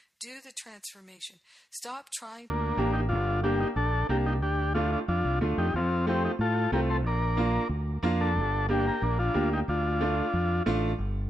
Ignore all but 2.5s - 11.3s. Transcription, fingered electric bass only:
Already playing: D2
2.77 A1
3.10 G1
3.76 A#1
4.09 C2
4.42 D2
5.08 F2
5.25 C2
5.41 D2
5.58 F2
5.74 F2
6.39 A2
6.72 C2
7.04 A#1
7.69 D2
8.03 F2
8.36 G1
9.02 A#1
9.35 D2
9.68 D2
10.33 F2
10.66 A1
10.98 G1

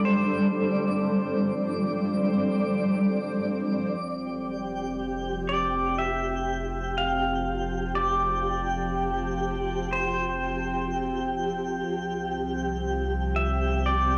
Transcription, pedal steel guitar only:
0.05 C5
5.49 D5
5.99 E5
6.98 F5
7.95 D5
9.93 C5
13.36 E5
13.86 D5

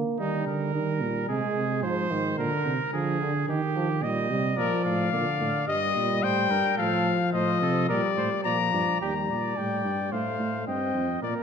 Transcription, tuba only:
0.20 D#3
0.47 D3
0.74 D#3
1.02 A#2
1.29 C3
1.56 C3
1.83 G#2
2.11 G#2
2.38 A#2
2.66 C3
2.93 D3
3.48 D#3
4.03 A#2
4.30 C3
4.58 A#2
4.86 A2
5.13 A#2
5.41 A2
5.68 G2
5.96 A#2
6.23 A2
6.51 G2
6.78 A2
7.34 A2
7.61 C3
7.89 A#2
8.17 A2
8.45 A#2
8.73 G2
9.01 D#2
9.30 A#2
9.57 A2
9.85 G2
10.12 A2
10.40 A2
10.68 G2
10.95 F2
11.22 A#2

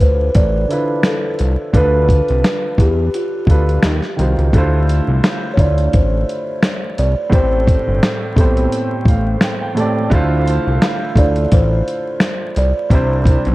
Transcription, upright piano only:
Already playing: D3 D4 E4 F4 B4
0.68 D3 D4 E4 F4
0.73 B4
1.73 D3 D4 F4 A4
1.77 B4
3.46 D3 D4 F4 A4
3.51 B4
4.17 D#3 D#4 F4 F#4
4.21 C5
4.53 D3 A3 E4 F4
4.58 C5
5.56 D3 A3 E4 F4
5.60 C5
7.30 A2 A3 C4 G4
7.35 C5
8.36 A2 A3 B3 G4
8.40 C5
8.45 C4
9.08 F5
9.44 G5
9.62 G5
9.75 A2 A3 C4 G4 A5
9.80 D5
10.10 D3 A3 E4 F4
10.15 C5
11.15 D3 A3 E4 F4
11.19 C5
12.90 C3 G3 D4 E4
12.95 C5

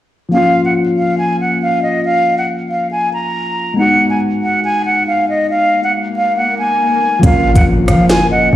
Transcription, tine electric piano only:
0.29 F3 A#3
0.34 C#4 F4
3.74 G#3 B3
3.79 D#4 F#4
7.19 F3 A#3 C#4
7.25 F4 A#4

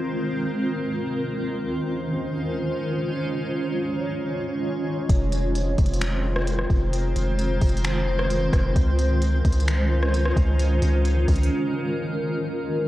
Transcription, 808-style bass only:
5.10 F1
5.78 F1
6.70 F1
7.16 F1
7.62 F1
8.53 F1
8.76 C#2
9.45 C#2
10.36 C#2
10.82 C#2
11.28 C#2

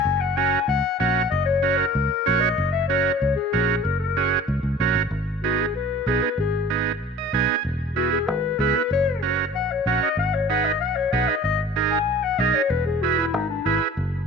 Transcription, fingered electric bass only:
0.05 F#1
0.68 C#2
1.00 A#1
1.32 F#1
1.95 C#2
2.27 A#1
2.58 F#1
3.22 C#2
3.54 A#1
3.85 F#1
4.48 C#2
4.63 C#2
4.80 A#1
4.95 G#1
5.11 G#1
5.75 B1
6.06 B1
6.38 G#1
7.01 B1
7.33 B1
7.64 E1
8.28 G#1
8.59 C#2
8.91 F#1
9.54 A#1
9.86 A#1
10.17 G#1
10.81 B1
11.13 B1
11.44 G#1
12.07 B1
12.38 B1
12.70 E1
13.34 G#1
13.65 G#1
13.97 F#1

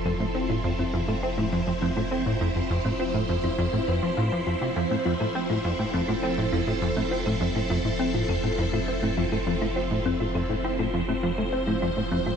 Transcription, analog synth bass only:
0.05 F2
0.20 A2
0.35 C4
0.49 A2
0.64 F2
0.79 F2
0.93 F2
1.08 A2
1.23 C4
1.38 A2
1.52 F2
1.67 F2
1.82 F2
1.97 A2
2.11 C4
2.26 A2
2.41 F2
2.56 F2
2.70 F2
2.85 A2
3.00 C4
3.14 A2
3.29 F2
3.44 F2
3.58 F2
3.73 A2
3.88 F2
4.03 F3
4.17 A2
4.32 F3
4.47 F2
4.61 C3
4.76 F2
4.91 A2
5.06 F2
5.21 A2
5.35 C4
5.50 A2
5.64 F2
5.79 A2
5.94 F2
6.08 A2
6.23 C4
6.38 A2
6.52 F2
6.67 A2
6.82 F2
6.97 A2
7.11 C4
7.26 A2
7.41 F2
7.55 A2
7.70 F2
7.85 A2
7.99 C4
8.14 A2
8.29 F2
8.44 A2
8.58 F2
8.73 A2
8.88 C4
9.02 A2
9.17 F2
9.32 A2
9.47 F2
9.61 A2
9.76 C4
9.91 A2
10.05 F2
10.20 A2
10.35 F2
10.50 A2
10.64 C4
10.79 A2
10.94 F2
11.08 A2
11.23 F2
11.38 A2
11.53 C4
11.67 A2
11.82 F2
11.97 A2
12.12 F2
12.26 A2

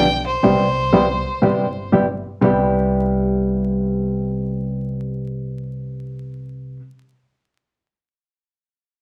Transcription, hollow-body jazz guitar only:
0.43 C3 G3 B3 E4 G4
0.93 C3 G3 B3 E4 G4
1.42 C3 G3 B3 E4 G4
1.92 C3 G3 B3 E4 G4
2.41 C3 G3 B3 E4 G4

